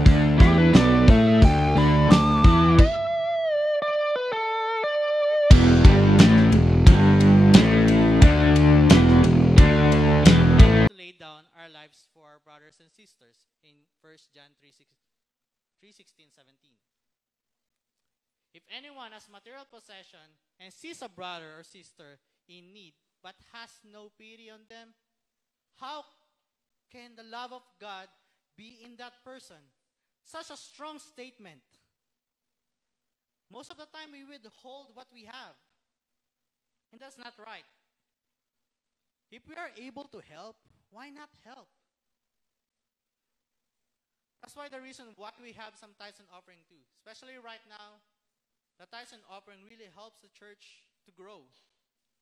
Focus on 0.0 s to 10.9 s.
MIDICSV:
0, 0, Header, 1, 6, 480
1, 0, Start_track
1, 0, Tempo, 679502
1, 40, Time_signature, 4, 2, 24, 8
1, 7682, End_track
2, 0, Start_track
2, 0, Title_t, "Lead electric guitar"
2, 0, Program_c, 0, 29
2, 290, Note_on_c, 0, 67, 90
2, 402, Note_off_c, 0, 67, 0
2, 409, Note_on_c, 0, 71, 89
2, 522, Note_off_c, 0, 71, 0
2, 539, Note_on_c, 0, 74, 84
2, 764, Note_off_c, 0, 74, 0
2, 779, Note_on_c, 0, 76, 84
2, 1004, Note_off_c, 0, 76, 0
2, 1021, Note_on_c, 0, 79, 78
2, 1246, Note_off_c, 0, 79, 0
2, 1257, Note_on_c, 0, 83, 74
2, 1484, Note_off_c, 0, 83, 0
2, 1491, Note_on_c, 0, 86, 89
2, 1955, Note_off_c, 0, 86, 0
2, 1972, Note_on_c, 0, 76, 96
2, 2481, Note_off_c, 0, 76, 0
2, 2481, Note_on_c, 0, 74, 96
2, 2669, Note_off_c, 0, 74, 0
2, 2700, Note_on_c, 0, 74, 93
2, 2927, Note_off_c, 0, 74, 0
2, 2937, Note_on_c, 0, 71, 77
2, 3049, Note_off_c, 0, 71, 0
2, 3056, Note_on_c, 0, 69, 84
2, 3402, Note_off_c, 0, 69, 0
2, 3417, Note_on_c, 0, 74, 90
2, 3879, Note_off_c, 0, 74, 0
2, 7682, End_track
3, 0, Start_track
3, 0, Title_t, "Lead electric guitar"
3, 0, Program_c, 1, 29
3, 289, Note_on_c, 1, 57, 75
3, 405, Note_off_c, 1, 57, 0
3, 420, Note_on_c, 1, 62, 69
3, 537, Note_off_c, 1, 62, 0
3, 537, Note_on_c, 1, 69, 74
3, 768, Note_off_c, 1, 69, 0
3, 771, Note_on_c, 1, 68, 69
3, 991, Note_off_c, 1, 68, 0
3, 1015, Note_on_c, 1, 69, 70
3, 1233, Note_off_c, 1, 69, 0
3, 1255, Note_on_c, 1, 74, 61
3, 1474, Note_off_c, 1, 74, 0
3, 1491, Note_on_c, 1, 81, 74
3, 1941, Note_off_c, 1, 81, 0
3, 7682, End_track
4, 0, Start_track
4, 0, Title_t, "Overdriven electric guitar"
4, 0, Program_c, 2, 29
4, 35, Note_on_c, 2, 50, 78
4, 43, Note_on_c, 2, 62, 101
4, 264, Note_off_c, 2, 50, 0
4, 267, Note_on_c, 2, 52, 79
4, 269, Note_off_c, 2, 62, 0
4, 271, Note_on_c, 2, 64, 90
4, 507, Note_off_c, 2, 52, 0
4, 510, Note_off_c, 2, 64, 0
4, 514, Note_on_c, 2, 47, 94
4, 519, Note_on_c, 2, 59, 105
4, 751, Note_off_c, 2, 47, 0
4, 754, Note_off_c, 2, 59, 0
4, 756, Note_on_c, 2, 57, 85
4, 760, Note_on_c, 2, 69, 93
4, 993, Note_off_c, 2, 57, 0
4, 994, Note_off_c, 2, 69, 0
4, 998, Note_on_c, 2, 50, 69
4, 1193, Note_off_c, 2, 50, 0
4, 1240, Note_on_c, 2, 50, 79
4, 1245, Note_on_c, 2, 62, 87
4, 1475, Note_off_c, 2, 50, 0
4, 1478, Note_off_c, 2, 62, 0
4, 1492, Note_on_c, 2, 50, 63
4, 1680, Note_off_c, 2, 50, 0
4, 1730, Note_on_c, 2, 52, 82
4, 1736, Note_on_c, 2, 64, 88
4, 1961, Note_off_c, 2, 52, 0
4, 1964, Note_off_c, 2, 64, 0
4, 3889, Note_on_c, 2, 40, 86
4, 3895, Note_on_c, 2, 52, 93
4, 4122, Note_off_c, 2, 40, 0
4, 4125, Note_off_c, 2, 52, 0
4, 4126, Note_on_c, 2, 43, 86
4, 4132, Note_on_c, 2, 55, 97
4, 4361, Note_off_c, 2, 43, 0
4, 4363, Note_off_c, 2, 55, 0
4, 4373, Note_on_c, 2, 45, 95
4, 4380, Note_on_c, 2, 57, 99
4, 4604, Note_off_c, 2, 45, 0
4, 4607, Note_off_c, 2, 57, 0
4, 4607, Note_on_c, 2, 40, 73
4, 4800, Note_off_c, 2, 40, 0
4, 4850, Note_on_c, 2, 43, 88
4, 4854, Note_on_c, 2, 55, 99
4, 5322, Note_off_c, 2, 43, 0
4, 5324, Note_off_c, 2, 55, 0
4, 5330, Note_on_c, 2, 45, 86
4, 5334, Note_on_c, 2, 57, 100
4, 5800, Note_off_c, 2, 45, 0
4, 5803, Note_off_c, 2, 57, 0
4, 5803, Note_on_c, 2, 50, 95
4, 5812, Note_on_c, 2, 62, 98
4, 6277, Note_off_c, 2, 50, 0
4, 6282, Note_off_c, 2, 62, 0
4, 6283, Note_on_c, 2, 40, 96
4, 6290, Note_on_c, 2, 52, 103
4, 6513, Note_off_c, 2, 40, 0
4, 6520, Note_off_c, 2, 52, 0
4, 6521, Note_on_c, 2, 40, 74
4, 6715, Note_off_c, 2, 40, 0
4, 6760, Note_on_c, 2, 50, 84
4, 6766, Note_on_c, 2, 62, 98
4, 7234, Note_off_c, 2, 50, 0
4, 7237, Note_off_c, 2, 62, 0
4, 7238, Note_on_c, 2, 40, 90
4, 7242, Note_on_c, 2, 52, 96
4, 7473, Note_off_c, 2, 40, 0
4, 7474, Note_on_c, 2, 45, 82
4, 7475, Note_off_c, 2, 52, 0
4, 7479, Note_on_c, 2, 57, 103
4, 7682, Note_off_c, 2, 45, 0
4, 7682, Note_off_c, 2, 57, 0
4, 7682, End_track
5, 0, Start_track
5, 0, Title_t, "Picked electric bass"
5, 0, Program_c, 3, 34
5, 43, Note_on_c, 3, 38, 93
5, 265, Note_off_c, 3, 38, 0
5, 283, Note_on_c, 3, 40, 91
5, 506, Note_off_c, 3, 40, 0
5, 519, Note_on_c, 3, 35, 79
5, 744, Note_off_c, 3, 35, 0
5, 763, Note_on_c, 3, 45, 84
5, 987, Note_off_c, 3, 45, 0
5, 1005, Note_on_c, 3, 38, 65
5, 1228, Note_off_c, 3, 38, 0
5, 1240, Note_on_c, 3, 38, 85
5, 1465, Note_off_c, 3, 38, 0
5, 1475, Note_on_c, 3, 38, 69
5, 1703, Note_off_c, 3, 38, 0
5, 1727, Note_on_c, 3, 40, 83
5, 1950, Note_off_c, 3, 40, 0
5, 3891, Note_on_c, 3, 28, 88
5, 4113, Note_off_c, 3, 28, 0
5, 4131, Note_on_c, 3, 31, 99
5, 4353, Note_off_c, 3, 31, 0
5, 4369, Note_on_c, 3, 33, 93
5, 4592, Note_off_c, 3, 33, 0
5, 4604, Note_on_c, 3, 28, 82
5, 4830, Note_off_c, 3, 28, 0
5, 4850, Note_on_c, 3, 31, 83
5, 5301, Note_off_c, 3, 31, 0
5, 5328, Note_on_c, 3, 33, 84
5, 5779, Note_off_c, 3, 33, 0
5, 5807, Note_on_c, 3, 38, 85
5, 6258, Note_off_c, 3, 38, 0
5, 6291, Note_on_c, 3, 28, 91
5, 6512, Note_off_c, 3, 28, 0
5, 6532, Note_on_c, 3, 28, 83
5, 6751, Note_off_c, 3, 28, 0
5, 6768, Note_on_c, 3, 38, 82
5, 7217, Note_off_c, 3, 38, 0
5, 7246, Note_on_c, 3, 28, 88
5, 7467, Note_off_c, 3, 28, 0
5, 7485, Note_on_c, 3, 33, 93
5, 7682, Note_off_c, 3, 33, 0
5, 7682, End_track
6, 0, Start_track
6, 0, Title_t, "Drums"
6, 43, Note_on_c, 9, 36, 94
6, 44, Note_on_c, 9, 46, 61
6, 113, Note_off_c, 9, 36, 0
6, 115, Note_off_c, 9, 46, 0
6, 283, Note_on_c, 9, 36, 100
6, 288, Note_on_c, 9, 46, 49
6, 296, Note_on_c, 9, 38, 30
6, 354, Note_off_c, 9, 36, 0
6, 358, Note_off_c, 9, 46, 0
6, 367, Note_off_c, 9, 38, 0
6, 520, Note_on_c, 9, 46, 64
6, 529, Note_on_c, 9, 38, 106
6, 591, Note_off_c, 9, 46, 0
6, 600, Note_off_c, 9, 38, 0
6, 763, Note_on_c, 9, 36, 96
6, 764, Note_on_c, 9, 46, 46
6, 834, Note_off_c, 9, 36, 0
6, 835, Note_off_c, 9, 46, 0
6, 1004, Note_on_c, 9, 36, 89
6, 1004, Note_on_c, 9, 46, 66
6, 1074, Note_off_c, 9, 46, 0
6, 1075, Note_off_c, 9, 36, 0
6, 1250, Note_on_c, 9, 46, 45
6, 1320, Note_off_c, 9, 46, 0
6, 1487, Note_on_c, 9, 46, 69
6, 1495, Note_on_c, 9, 38, 112
6, 1557, Note_off_c, 9, 46, 0
6, 1566, Note_off_c, 9, 38, 0
6, 1726, Note_on_c, 9, 36, 95
6, 1726, Note_on_c, 9, 46, 49
6, 1797, Note_off_c, 9, 36, 0
6, 1797, Note_off_c, 9, 46, 0
6, 1968, Note_on_c, 9, 36, 88
6, 1968, Note_on_c, 9, 49, 76
6, 2038, Note_off_c, 9, 36, 0
6, 2039, Note_off_c, 9, 49, 0
6, 3891, Note_on_c, 9, 36, 98
6, 3891, Note_on_c, 9, 49, 108
6, 3962, Note_off_c, 9, 36, 0
6, 3962, Note_off_c, 9, 49, 0
6, 4130, Note_on_c, 9, 36, 107
6, 4131, Note_on_c, 9, 51, 73
6, 4201, Note_off_c, 9, 36, 0
6, 4201, Note_off_c, 9, 51, 0
6, 4370, Note_on_c, 9, 51, 85
6, 4378, Note_on_c, 9, 38, 111
6, 4441, Note_off_c, 9, 51, 0
6, 4449, Note_off_c, 9, 38, 0
6, 4498, Note_on_c, 9, 38, 33
6, 4568, Note_off_c, 9, 38, 0
6, 4607, Note_on_c, 9, 51, 69
6, 4678, Note_off_c, 9, 51, 0
6, 4850, Note_on_c, 9, 36, 104
6, 4852, Note_on_c, 9, 51, 102
6, 4921, Note_off_c, 9, 36, 0
6, 4922, Note_off_c, 9, 51, 0
6, 5089, Note_on_c, 9, 51, 73
6, 5159, Note_off_c, 9, 51, 0
6, 5323, Note_on_c, 9, 51, 107
6, 5332, Note_on_c, 9, 38, 119
6, 5394, Note_off_c, 9, 51, 0
6, 5403, Note_off_c, 9, 38, 0
6, 5566, Note_on_c, 9, 51, 69
6, 5637, Note_off_c, 9, 51, 0
6, 5805, Note_on_c, 9, 51, 92
6, 5807, Note_on_c, 9, 36, 98
6, 5875, Note_off_c, 9, 51, 0
6, 5877, Note_off_c, 9, 36, 0
6, 6044, Note_on_c, 9, 51, 73
6, 6115, Note_off_c, 9, 51, 0
6, 6284, Note_on_c, 9, 51, 100
6, 6293, Note_on_c, 9, 38, 110
6, 6355, Note_off_c, 9, 51, 0
6, 6363, Note_off_c, 9, 38, 0
6, 6415, Note_on_c, 9, 38, 32
6, 6485, Note_off_c, 9, 38, 0
6, 6526, Note_on_c, 9, 51, 72
6, 6596, Note_off_c, 9, 51, 0
6, 6766, Note_on_c, 9, 51, 110
6, 6767, Note_on_c, 9, 36, 106
6, 6837, Note_off_c, 9, 36, 0
6, 6837, Note_off_c, 9, 51, 0
6, 7006, Note_on_c, 9, 51, 74
6, 7077, Note_off_c, 9, 51, 0
6, 7244, Note_on_c, 9, 51, 103
6, 7252, Note_on_c, 9, 38, 113
6, 7314, Note_off_c, 9, 51, 0
6, 7323, Note_off_c, 9, 38, 0
6, 7484, Note_on_c, 9, 36, 104
6, 7486, Note_on_c, 9, 51, 70
6, 7555, Note_off_c, 9, 36, 0
6, 7556, Note_off_c, 9, 51, 0
6, 7682, End_track
0, 0, End_of_file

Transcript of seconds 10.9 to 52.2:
to lay down our lives for our brothers and sisters in 1 John 3, 3 16, 17. If anyone has material possession and sees a brother or sister in need but has no pity on them, how can the love of God be in that person? Such a strong statement. Most of the time, we withhold what we have. And that's not right. If we are able to help, why not help? That's why the reason why we have some tithes and offering too. Especially right now, the tithes and offering really helps the church to grow